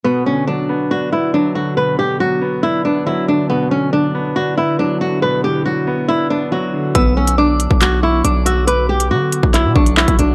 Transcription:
<<
  \new Staff \with { instrumentName = "Synth bell" } { \time 4/4 \key b \minor \tempo 4 = 139 r1 | r1 | r1 | r1 |
e'''4 d'''4. cis'''8 d'''8 e'''8 | d'''2~ d'''8 cis'''8 r4 | }
  \new Staff \with { instrumentName = "Nylon-string guitar" } { \time 4/4 \key b \minor b8 cis'8 d'4 fis'8 e'8 d'8 fis'8 | b'8 g'8 fis'4 e'8 d'8 e'8 d'8 | b8 cis'8 d'4 fis'8 e'8 d'8 fis'8 | b'8 g'8 fis'4 e'8 d'8 fis'4 |
b8 cis'8 d'4 fis'8 e'8 d'8 fis'8 | b'8 g'8 fis'4 e'8 d'8 e'8 d'8 | }
  \new Staff \with { instrumentName = "Analog synth pad" } { \time 4/4 \key b \minor << { fis'1~ | fis'1 | e'1~ | e'1 |
fis'1~ | fis'1 | } \\ { <d fis b>1~ | <d fis b>1~ | <d fis b>1~ | <d fis b>1 |
<d fis b>1~ | <d fis b>1 | } >> }
  \new Staff \with { instrumentName = "Grand piano" } { \clef bass \time 4/4 \key b \minor b,8 d8 fis8 b8 d'8 b8 fis8 d8 | b,8 d8 fis8 b8 d'8 b8 fis8 d8 | b,8 d8 fis8 b8 d'8 b8 fis8 d8 | b,8 d8 fis8 b8 d'8 b8 fis8 d8 |
r1 | r1 | }
  \new Staff \with { instrumentName = "808-style bass" } { \clef bass \time 4/4 \key b \minor r1 | r1 | r1 | r1 |
b,,4.~ b,,16 b,,4~ b,,16 b,,4~ | b,,4 d8. b,,8 b,16 b,,8. b,,16 b,,8 | }
  \new DrumStaff \with { instrumentName = "Drums" } \drummode { \time 4/4 r4 r4 r4 r4 | r4 r4 r4 r4 | r4 r4 r4 r4 | r4 r4 r4 r4 |
<hh bd>8. hh16 r8 hh16 bd16 <hc hh>4 hh8 hh8 | hh8. hh16 r8 hh16 bd16 <hc hh>8 bd16 hh16 hc16 <hh bd>16 hh8 | }
>>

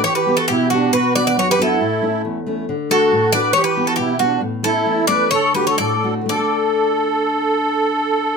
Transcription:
<<
  \new Staff \with { instrumentName = "Bouzouki" } { \time 2/4 \key d \major \tempo 4 = 136 cis''16 b'8 a'16 g'8 fis'8 | b'8 d''16 d''16 cis''16 b'16 a'8~ | a'4 r4 | r8 a'4 d''8 |
cis''16 b'8 a'16 g'8 fis'8 | r8 a'4 d''8 | cis''8 b'16 cis''16 d''8. r16 | d''2~ |
d''2 | }
  \new Staff \with { instrumentName = "Accordion" } { \time 2/4 \key d \major g'16 g'8 fis'16 e'8 d'8 | fis'8 b'16 b'16 fis'16 g'16 e'8~ | e'4 r4 | r8 fis'4 b'8 |
g'16 g'8 fis'16 e'8 d'8 | r8 e'4 b'8 | a'8 g'16 a'16 a'8. r16 | a'2~ |
a'2 | }
  \new Staff \with { instrumentName = "Steel-string acoustic guitar" } { \time 2/4 \key d \major e8 <b e' g'>8 b,8 <b e' g'>8 | b,8 <b d' fis'>8 fis,8 <b d' fis'>8 | a,8 <a cis' e'>8 e,8 <a cis' e'>8 | d8 <a d' fis'>8 a,8 <a d' fis'>8 |
e8 <b e' g'>8 b,8 <b e' g'>8 | a,8 <a cis' e'>8 e,8 <a cis' e'>8 | d8 <a d' fis'>8 a,8 <a d' fis'>8 | <d a d' fis' a'>2~ |
<d a d' fis' a'>2 | }
>>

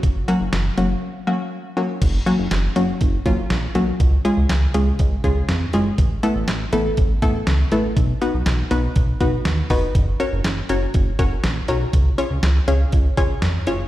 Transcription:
<<
  \new Staff \with { instrumentName = "Synth pluck" } { \time 4/4 \key ges \major \tempo 4 = 121 r8 <ges bes des' ges'>8 r8 <ges bes des' ges'>8 r8 <ges bes des' ges'>8 r8 <ges bes des' ges'>8 | r8 <ges bes des' ges'>8 r8 <ges bes des' ges'>8 r8 <ges bes des' f'>8 r8 <ges bes des' ges'>8 | r8 <aes des' f' aes'>8 r8 <aes des' f' aes'>8 r8 <aes des' f' aes'>8 r8 <aes des' f' aes'>8 | r8 <a b e' a'>8 r8 <a b e' a'>8 r8 <a b e' a'>8 r8 <a b e' a'>8 |
r8 <ces' ees' ges' ces''>8 r8 <ces' ees' ges' ces''>8 r8 <ces' ees' ges' ces''>8 r8 <ces' ees' ges' ces''>8 | r8 <des' ges' bes' des''>8 r8 <des' ges' bes' des''>8 r8 <des' ges' bes' des''>8 r8 <des' ges' bes' des''>8 | r8 <des' f' aes' des''>8 r8 <des' f' aes' des''>8 r8 <des' f' aes' des''>8 r8 <des' f' aes' des''>8 | }
  \new Staff \with { instrumentName = "Analog synth bass" } { \clef bass \time 4/4 \key ges \major ges,,8 r16 ges,,16 ges,,8 ges,,8 r2 | ges,,8 r16 ges,,16 ges,,8 ges,,8 ges,,8 ges,,8 bes,,8 ces,8 | des,8 r16 des,16 des,8 des,8 des,8 des,8 f,8 ges,,8 | a,,8 r16 a,,16 a,,8 a,,8 a,,8 a,,8 des,8 a,,8 |
ces,8 r16 ces,16 ces,8 ces,8 ces,8 ces,8 ees,8 f,,8 | ges,,8 r16 ges,,16 ges,,8 ges,,8 ges,,8 ges,,8 bes,,8 ces,8 | des,8 r16 des,16 des,8 des,8 des,8 des,8 f,8 ges,,8 | }
  \new DrumStaff \with { instrumentName = "Drums" } \drummode { \time 4/4 <hh bd>8 hh8 <hh sn>8 hh8 r4 r4 | <cymc hh bd>8 hh8 <hh sn>8 hh8 <hh bd>8 <hh bd>8 <hh sn>8 hh8 | <hh bd>8 hh8 <hh sn>8 hh8 <hh bd>8 <hh bd>8 <hh sn>8 hh8 | <hh bd>8 hh8 <hh sn>8 hh8 <hh bd>8 <hh bd>8 <hh sn>8 hh8 |
<hh bd>8 hh8 <hh sn>8 hh8 <hh bd>8 <hh bd>8 <hh sn>8 <hho bd>8 | <hh bd>8 hh8 <hh sn>8 hh8 <hh bd>8 <hh bd>8 <hh sn>8 hh8 | <hh bd>8 hh8 <hh sn>8 hh8 <hh bd>8 <hh bd>8 <hh sn>8 hh8 | }
>>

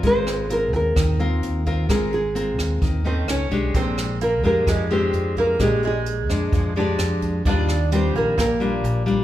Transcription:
<<
  \new Staff \with { instrumentName = "Nylon-string guitar" } { \time 4/4 \key bes \major \tempo 4 = 130 c''4 bes'8 bes'2~ bes'8 | aes'8 aes'2 c''8 cis''4 | c''4 bes'8 bes'8 aes'8 c''4 bes'8 | aes'8 aes'2 d''4 r8 |
d''4 c''8 bes'8 bes'2 | }
  \new Staff \with { instrumentName = "Nylon-string guitar" } { \time 4/4 \key bes \major << { <c' f' bes'>4 <c' f' bes'>4. <c' f' bes'>4 <c' f' bes'>8 | <c' f' bes'>8 r8 <c' f' bes'>4. <a des' ees'>4 <aes d' g'>8~ | <aes d' g'>4 r8 <aes d' g'>4 <aes d' g'>4. | <aes d' g'>4 r8 <aes d'>4 <aes d' g'>4. |
<g d' f'>8 r8 <g d' f'>4 r8 <g d' f'>4 <g d' f'>8 | } \\ { aes2 ees2 | aes2 ees4 r4 | bes,2 f2 | bes,2 f2 |
ees2 bes,2 | } >> }
  \new Staff \with { instrumentName = "Resonator guitar played with a steel bar" } { \time 4/4 \key bes \major r1 | r2 r8 c'8 cis'4 | c'4 bes8 bes8 aes8 c'4 bes8 | aes8 aes2 d'4 r8 |
d'4 c'8 bes8 bes2 | }
  \new Staff \with { instrumentName = "Fingered electric bass" } { \clef bass \time 4/4 \key bes \major aes,,4. ees,8 ees,4 ees,4 | aes,,4. ees,8 ees,4 cis,8 b,,8 | bes,,4. f,8 f,4 f,4 | bes,,4. f,8 f,4 f,4 |
ees,4. bes,,8 bes,,4 bes,,4 | }
  \new DrumStaff \with { instrumentName = "Drums" } \drummode { \time 4/4 <hh bd>8 <hh ss>8 hh8 <hh bd>8 <hh bd ss>8 hh8 hh8 <hh bd>8 | <hh bd ss>8 hh8 hh8 <hh bd ss>8 <hh bd>8 hh8 <hh ss>8 <hh bd>8 | <hh bd>8 <hh ss>8 hh8 <hh bd>8 <hh bd ss>8 hh8 hh8 <hh bd>8 | <hh bd ss>8 hh8 hh8 <hh bd ss>8 <hh bd>8 hh8 <hh ss>8 <hh bd>8 |
<hh bd>8 <hh ss>8 hh8 <hh bd>8 <hh bd ss>8 hh8 hh8 <hh bd>8 | }
>>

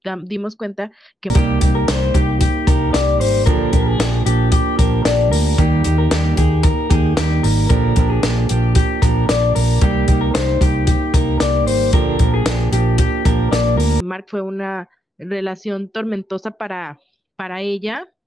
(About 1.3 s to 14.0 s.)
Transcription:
<<
  \new Staff \with { instrumentName = "Clean electric guitar" } { \time 4/4 \key bes \mixolydian \tempo 4 = 113 g'8. bes'16 c''8 g'8 g'8 bes'8 d''8 c''8 | bes'8. aes'8. g'8 g'8 bes'8 d''8 bes'8 | g'8. bes'16 g'8 aes'8 bes'8 aes'8 g'8 bes'8 | bes'8. aes'8. g'8 g'8 bes'8 d''8 bes'8 |
g'8. bes'16 c''8 g'8 g'8 bes'8 d''8 c''8 | bes'8. aes'8. g'8 g'8 bes'8 d''8 bes'8 | }
  \new Staff \with { instrumentName = "Steel-string acoustic guitar" } { \time 4/4 \key bes \mixolydian <c g bes ees' g'>8 <bes ees' g'>8 <g bes ees' g'>8 <bes ees' g'>4 <bes ees' g'>8 <g bes ees' g'>4 | <bes, d f bes d' g'>8 <f bes d' g'>8 <f bes d' g'>8 <f bes d' g'>4 <f bes d' g'>8 <f bes d' g'>4 | <ees g bes ees' g'>8 <bes ees' g'>8 <g bes ees' g'>8 <bes ees' g'>4 <bes ees' g'>8 <g bes ees' g'>4 | <bes, d f bes d' g'>8 <f bes d' g'>8 <f bes d' g'>8 <f bes d' g'>4 <f bes d' g'>8 <f bes d' g'>4 |
<c g bes ees' g'>8 <bes ees' g'>8 <g bes ees' g'>8 <bes ees' g'>4 <bes ees' g'>8 <g bes ees' g'>4 | <bes, d f bes d' g'>8 <f bes d' g'>8 <f bes d' g'>8 <f bes d' g'>4 <f bes d' g'>8 <f bes d' g'>4 | }
  \new Staff \with { instrumentName = "Fingered electric bass" } { \clef bass \time 4/4 \key bes \mixolydian c,8 c,8 c,8 c,8. r16 c,8 c,8 aes,,8 | bes,,8 bes,,8 bes,,8 bes,,8. r16 bes,,8 bes,,8 d,8 | ees,8 ees,8 ees,8 ees,8. r16 ees,8 ees,8 aes,,8 | bes,,8 bes,,8 bes,,8 bes,,8. r16 bes,,8 bes,,8 bes,,8 |
c,8 c,8 c,8 c,8. r16 c,8 c,8 aes,,8 | bes,,8 bes,,8 bes,,8 bes,,8. r16 bes,,8 bes,,8 d,8 | }
  \new DrumStaff \with { instrumentName = "Drums" } \drummode { \time 4/4 <hh bd>8 <hh bd>8 <hh sn>8 <hh bd>8 <hh bd>8 <hh bd>8 <hh sn>8 hho8 | <hh bd>8 <hh bd>8 <hh sn>8 hh8 <hh bd>8 <hh bd>8 <hh sn>8 hho8 | <hh bd>8 hh8 <hh sn>8 <hh bd>8 <hh bd>8 <hh bd>8 <hh sn>8 hho8 | <hh bd>8 <hh bd>8 <hh sn>8 hh8 <hh bd>8 <hh bd>8 <hh sn>8 hho8 |
<hh bd>8 <hh bd>8 <hh sn>8 <hh bd>8 <hh bd>8 <hh bd>8 <hh sn>8 hho8 | <hh bd>8 <hh bd>8 <hh sn>8 hh8 <hh bd>8 <hh bd>8 <hh sn>8 hho8 | }
>>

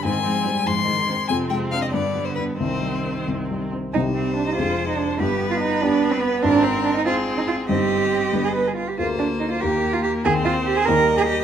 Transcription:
<<
  \new Staff \with { instrumentName = "Violin" } { \time 6/8 \key c \minor \tempo 4. = 95 aes''4. c'''4. | aes''8 g''8 f''16 ees''16 d''8. c''16 b'8 | c''4. r4. | c''2. |
b'2. | bes'4. aes'4. | ees''2~ ees''16 r8. | \key ees \major c''4. bes'4. |
c''4. ees''4. | }
  \new Staff \with { instrumentName = "Cello" } { \time 6/8 \key c \minor ees8 f8 g8 f8 ees8 ees8 | c4. d4. | ees2~ ees8 r8 | ees'8 c'8 d'16 ees'16 f'8. ees'16 d'8 |
g'8. f'16 ees'8 d'8. c'16 b8 | d'8 c'8 d'16 ees'16 f'8. ees'16 f'8 | g'4.~ g'16 aes'16 b'16 aes'16 f'16 g'16 | \key ees \major f'8 d'8 ees'16 f'16 g'8. f'16 g'8 |
aes'8 f'8 g'16 aes'16 bes'8. aes'16 g'8 | }
  \new Staff \with { instrumentName = "Viola" } { \time 6/8 \key c \minor c'4. aes4. | c'4. b4. | c'2~ c'8 r8 | g4. aes4. |
b2. | c'4. c'4. | c'4. b4 r8 | \key ees \major bes4. bes4. |
c'4. g4. | }
  \new Staff \with { instrumentName = "Grand piano" } { \time 6/8 \key c \minor aes,8 aes8 c'8 aes,8 aes8 c'8 | f,8 aes8 <c' d'>8 g,8 g8 <b d'>8 | c,8 g8 c'8 c,8 g8 c'8 | <c, c g c' ees'>4. <f,, f, aes d' aes'>4. |
<g,, g,>4. <b d' g'>4. | <aes,, aes,>4. <c' f' c''>4. | <g,, g, c' ees' c''>4. <g,, g, d' g' b'>4. | \key ees \major <d, d bes aes' bes'>4. <ees, ees bes g' bes'>4. |
<ees, ees c' ees' aes'>4. <ees, ees bes ees' g'>4. | }
>>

